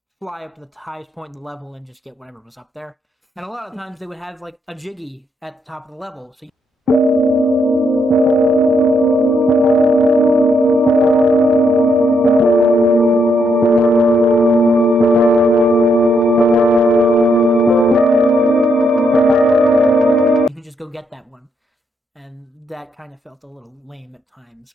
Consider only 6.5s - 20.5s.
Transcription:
6.88 string section A#3 D#4 C5 D6, tine electric piano C4 A#4, closed hi-hat
6.92 tine electric piano D5 D#5
7.08 closed hi-hat
7.25 closed hi-hat
7.43 closed hi-hat
7.60 closed hi-hat
7.77 closed hi-hat
7.86 closed hi-hat
7.95 closed hi-hat
8.10 tine electric piano C4 A#4 D5 D#5, closed hi-hat
8.26 tine electric piano C4 A#4 D5, closed hi-hat
8.32 tine electric piano D#5
8.46 closed hi-hat
8.63 closed hi-hat
8.81 closed hi-hat
8.98 closed hi-hat
9.15 closed hi-hat
9.24 closed hi-hat
9.32 closed hi-hat
9.48 tine electric piano C4 A#4 D5 D#5, closed hi-hat
9.64 tine electric piano C4 A#4 D5, string section A#4, closed hi-hat
9.70 tine electric piano D#5
9.84 closed hi-hat
10.01 closed hi-hat
10.19 closed hi-hat
10.36 closed hi-hat
10.53 closed hi-hat
10.62 closed hi-hat
10.70 closed hi-hat
10.86 tine electric piano C4 A#4 D5 D#5, closed hi-hat
11.02 tine electric piano C4 A#4, closed hi-hat
11.06 tine electric piano D5 D#5
11.22 closed hi-hat
11.39 closed hi-hat
11.57 closed hi-hat
11.74 closed hi-hat
11.91 closed hi-hat
12.00 closed hi-hat
12.08 closed hi-hat
12.24 tine electric piano C4 A#4 D5 D#5, closed hi-hat
12.40 tine electric piano A#3 F4 A4, string section A4 D6, closed hi-hat
12.46 tine electric piano D5
12.60 closed hi-hat
12.77 closed hi-hat
12.94 closed hi-hat
13.12 closed hi-hat
13.29 closed hi-hat
13.38 closed hi-hat
13.46 closed hi-hat
13.62 tine electric piano A#3 F4 A4 D5, closed hi-hat
13.78 tine electric piano A#3 F4, closed hi-hat
13.82 tine electric piano A4 D5
13.98 closed hi-hat
14.15 closed hi-hat
14.32 closed hi-hat
14.50 closed hi-hat
14.67 closed hi-hat
14.76 closed hi-hat
14.84 closed hi-hat
15.00 tine electric piano A#3 F4 A4 D5, closed hi-hat
15.16 tine electric piano A#3 F4, closed hi-hat
15.20 tine electric piano A4 D5
15.36 closed hi-hat
15.53 closed hi-hat
15.70 closed hi-hat
15.88 closed hi-hat
16.05 closed hi-hat
16.13 closed hi-hat
16.22 closed hi-hat
16.38 tine electric piano A#3 F4 A4 D5, closed hi-hat
16.53 tine electric piano A#3 F4 A4, closed hi-hat
16.59 tine electric piano D5
16.74 closed hi-hat
16.82 closed hi-hat
16.91 closed hi-hat
17.08 closed hi-hat
17.25 closed hi-hat
17.34 closed hi-hat
17.43 closed hi-hat
17.51 closed hi-hat
17.60 closed hi-hat
17.67 tine electric piano A#3 F4 A4 C5
17.77 closed hi-hat
17.91 string section A#3 D#4 C5, tine electric piano C4 A#4 D5, closed hi-hat
17.97 tine electric piano D#5
18.12 closed hi-hat
18.29 closed hi-hat
18.46 closed hi-hat
18.63 closed hi-hat
18.81 closed hi-hat
18.89 closed hi-hat
18.98 closed hi-hat
19.13 tine electric piano C4 A#4 D5 D#5, closed hi-hat
19.29 tine electric piano C4 A#4, closed hi-hat
19.33 tine electric piano D5 D#5
19.50 closed hi-hat
19.67 closed hi-hat
19.84 closed hi-hat
20.01 closed hi-hat
20.18 closed hi-hat
20.27 closed hi-hat
20.36 closed hi-hat

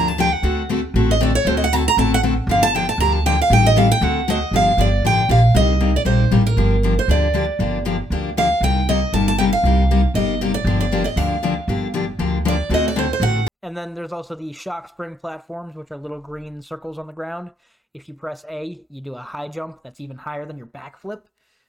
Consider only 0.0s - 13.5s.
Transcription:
Already playing: upright bass D2, steel-string acoustic guitar D3 F3 A#3 D4 G4
0.08 steel-string acoustic guitar A5
0.18 steel-string acoustic guitar D3 F3 A#3 D4 G4 G5
0.33 steel-string acoustic guitar F#5
0.43 upright bass D2, steel-string acoustic guitar D3 A3 C4 F#4 A4
0.69 steel-string acoustic guitar D3 A3 C4 F#4 A4
0.94 upright bass A1, steel-string acoustic guitar D3 A3 C4 F#4 A4
1.11 steel-string acoustic guitar D#5
1.20 steel-string acoustic guitar D3 A3 C4 F#4 A4 D5
1.35 steel-string acoustic guitar C#5
1.45 upright bass D2, steel-string acoustic guitar D3 A3 C4 F#4 A4 C5
1.57 steel-string acoustic guitar D#5
1.64 steel-string acoustic guitar F#5
1.72 steel-string acoustic guitar D3 A3 C4 F#4 A4 A5
1.88 steel-string acoustic guitar A#5
1.97 upright bass A1, steel-string acoustic guitar D3 A3 C4 F#4 A4 A5
2.14 steel-string acoustic guitar F#5
2.23 steel-string acoustic guitar D3 A3 C4 F#4 A4
2.47 upright bass G1, steel-string acoustic guitar D3 F3 A#3 D4 G4
2.51 steel-string acoustic guitar F5
2.63 steel-string acoustic guitar A5
2.75 steel-string acoustic guitar D3 F3 A#3 D4 G4 G5
2.89 steel-string acoustic guitar A5
2.98 upright bass D2, steel-string acoustic guitar D3 F3 A#3 D4 G4 A#5
3.13 steel-string acoustic guitar A5
3.26 steel-string acoustic guitar D3 F3 A#3 D4 G4 G5
3.42 steel-string acoustic guitar F5
3.50 upright bass A1, steel-string acoustic guitar D#3 G3 C4 G4 A4 G5
3.66 steel-string acoustic guitar D#5
3.76 steel-string acoustic guitar D#3 G3 C4 G4 A4 F5
3.92 steel-string acoustic guitar G5
4.01 upright bass D2, steel-string acoustic guitar D3 A3 C4 F#4 A4 F#5
4.28 steel-string acoustic guitar D3 A3 C4 F#4 A4 D#5
4.51 upright bass G1, steel-string acoustic guitar D3 F3 A#3 D4 G4
4.56 steel-string acoustic guitar F5
4.77 upright bass G1, steel-string acoustic guitar D3 F3 A#3 D4 G4 D5
5.02 upright bass A1, steel-string acoustic guitar D3 F3 A#3 D4 G4 G5
5.29 upright bass A#1, steel-string acoustic guitar D3 F3 A#3 D4 G4 F5
5.54 upright bass C2, steel-string acoustic guitar C3 G3 A#3 D#4 G4 D#5
5.80 steel-string acoustic guitar C3 G3 A#3 D#4 G4
5.96 steel-string acoustic guitar D5
6.05 upright bass A#1, steel-string acoustic guitar C3 G3 A#3 D#4 G4 C5
6.31 upright bass A1, steel-string acoustic guitar C3 G3 A#3 D#4 G4
6.47 steel-string acoustic guitar A#4
6.57 upright bass G1, steel-string acoustic guitar D3 F3 A#3 D4 G4
6.83 steel-string acoustic guitar D3 F3 A#3 D4 G4
6.99 steel-string acoustic guitar C5
7.08 upright bass D2, steel-string acoustic guitar D3 F3 A#3 D4 G4 D5
7.34 steel-string acoustic guitar D3 F3 A#3 D4 G4
7.59 upright bass G1, steel-string acoustic guitar D3 F3 A#3 D4 G4
7.85 steel-string acoustic guitar D3 F3 A#3 D4 G4
8.10 upright bass D2, steel-string acoustic guitar D3 F3 A#3 D4 G4
8.37 steel-string acoustic guitar D3 F3 A#3 D4 G4 F5
8.61 upright bass C2, steel-string acoustic guitar C3 G3 A#3 D#4 G4 G5
8.89 steel-string acoustic guitar C3 G3 A#3 D#4 G4 D#5
9.13 upright bass G1, steel-string acoustic guitar C3 G3 A#3 D#4 G4 A5
9.28 steel-string acoustic guitar A5
9.38 steel-string acoustic guitar C3 G3 A#3 D#4 G4 G5
9.53 steel-string acoustic guitar F5
9.63 upright bass C2, steel-string acoustic guitar C3 G3 A#3 D#4 G4
9.91 steel-string acoustic guitar C3 G3 A#3 D#4 G4
10.14 upright bass G1, steel-string acoustic guitar C3 G3 A#3 D#4 G4 D#5
10.41 steel-string acoustic guitar C3 G3 A#3 D#4 G4
10.54 steel-string acoustic guitar D5
10.64 upright bass G1, steel-string acoustic guitar D3 F3 A#3 D4 G4
10.81 steel-string acoustic guitar D5
10.92 steel-string acoustic guitar D3 F3 A#3 D4 G4
11.04 steel-string acoustic guitar D5 D#5
11.16 upright bass D2, steel-string acoustic guitar D3 F3 A#3 D4 G4 F5
11.43 steel-string acoustic guitar D3 F3 A#3 D4 G4
11.68 upright bass G1, steel-string acoustic guitar D3 F3 A#3 D4 G4
11.94 steel-string acoustic guitar D3 F3 A#3 D4 G4
12.19 upright bass D2, steel-string acoustic guitar D3 F3 A#3 D4 G4
12.45 steel-string acoustic guitar D3 F3 A#3 D4 G4 D5
12.69 upright bass D2, steel-string acoustic guitar D3 A3 C4 F#4 A4
12.74 steel-string acoustic guitar D#5
12.88 steel-string acoustic guitar D5
12.96 steel-string acoustic guitar D3 A3 C4 F#4 A4 C5
13.13 steel-string acoustic guitar C5
13.20 upright bass A1, steel-string acoustic guitar D3 A3 C4 F#4 A4 F#5

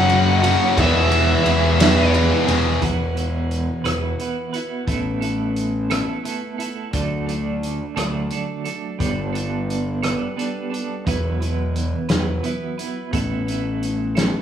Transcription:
Already playing: fingered electric bass F#1, distorted electric guitar F#2 C#3 F#3 A#3 C#4 F#4, lead electric guitar F#5
0.09 overdriven electric guitar F#3 A#3 C#4 F#4, ride
0.42 distorted electric guitar F#2 C#3 F#3, overdriven electric guitar A#3 C#4 F#4, ride
0.77 fingered electric bass E1, distorted electric guitar E2 B2 E3 G#4, overdriven electric guitar E3 G#3 B3 E4, lead electric guitar E5, kick, ride
1.11 overdriven electric guitar G#3 B3 E4, ride
1.44 fingered electric bass E2, distorted electric guitar E3 B3 E4 G#4, ride
1.78 overdriven electric guitar E3 G#3 B3 E4, distorted electric guitar G#4, snare, ride
2.14 overdriven electric guitar E3 G#3 B3 E4, ride
2.47 fingered electric bass E1, distorted electric guitar E2 B2 E3 G#4, overdriven electric guitar G#3 B3 E4, ride
2.82 fingered electric bass E1, clean electric guitar E3 B3 E4 F#4 B4, kick, closed hi-hat
3.16 clean electric guitar E4 F#4 B4, closed hi-hat
3.51 closed hi-hat
3.84 fingered electric bass E1, clean electric guitar E3 B3 E4 F#4 B4, cross-stick, closed hi-hat
4.19 clean electric guitar B3 E4 F#4 B4, closed hi-hat
4.53 clean electric guitar E4 F#4 B4, closed hi-hat
4.87 fingered electric bass A1, clean electric guitar A3 B3 E4 A4, kick, closed hi-hat
5.21 clean electric guitar B3 E4 A4, closed hi-hat
5.56 closed hi-hat
5.90 clean electric guitar A3 B3 E4 A4, cross-stick, closed hi-hat
6.24 clean electric guitar A3 B3 E4 A4, closed hi-hat
6.58 clean electric guitar B3 E4 A4, closed hi-hat
6.93 fingered electric bass D2, clean electric guitar D3 F#3 A3 D4 A4, kick, closed hi-hat
7.27 clean electric guitar A3 D4 A4, closed hi-hat
7.63 closed hi-hat
7.96 fingered electric bass D2, clean electric guitar D3 F#3 A3 D4 A4, cross-stick, closed hi-hat
8.30 clean electric guitar F#3 A3 D4 A4, closed hi-hat
8.65 clean electric guitar A3 D4 A4, closed hi-hat
8.99 fingered electric bass G1, clean electric guitar G3 B3 D4 A4, kick, closed hi-hat
9.33 clean electric guitar B3 D4 A4, closed hi-hat
9.70 closed hi-hat
10.03 clean electric guitar G3 B3 D4 A4, cross-stick, closed hi-hat
10.36 clean electric guitar G3 B3 D4 A4, closed hi-hat
10.70 clean electric guitar B3 D4 A4, closed hi-hat
11.06 fingered electric bass E1, clean electric guitar E3 F#3 B3 E4 B4, kick, closed hi-hat
11.40 clean electric guitar B3 E4 B4, closed hi-hat
11.76 closed hi-hat
12.09 fingered electric bass E1, clean electric guitar E3 F#3 B3 E4 B4, snare, closed hi-hat
12.43 clean electric guitar F#3 B3 E4 B4, closed hi-hat
12.78 clean electric guitar B3 E4 B4, closed hi-hat
13.13 fingered electric bass A1, clean electric guitar A3 B3 E4 A4, kick, closed hi-hat
13.47 clean electric guitar B3 E4 A4, closed hi-hat
13.83 closed hi-hat
14.15 clean electric guitar A3 B3 E4 A4, snare, closed hi-hat

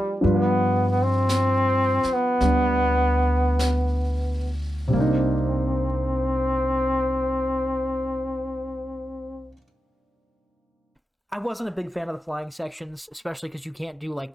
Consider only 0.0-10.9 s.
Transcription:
Already playing: grand piano F3 G3 A#3 C#4 D#4, trombone G3
0.21 upright bass G2, grand piano F3 G3 D4 B4, brush sweep
0.26 grand piano F4
0.34 trombone B3
0.89 trombone B3
1.03 trombone C4
1.29 snare, hi-hat pedal
2.03 muted upright bass stroke, snare
2.13 trombone B3
2.41 upright bass D2, grand piano G3 B3 D4, brush sweep, snare
3.59 snare, hi-hat pedal
4.88 grand piano C3 G3
4.93 upright bass C2, grand piano A#3 D4
4.98 trombone C4, grand piano D#4

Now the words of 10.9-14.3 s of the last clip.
I wasn't a big fan of the flying sections, especially because you can't do like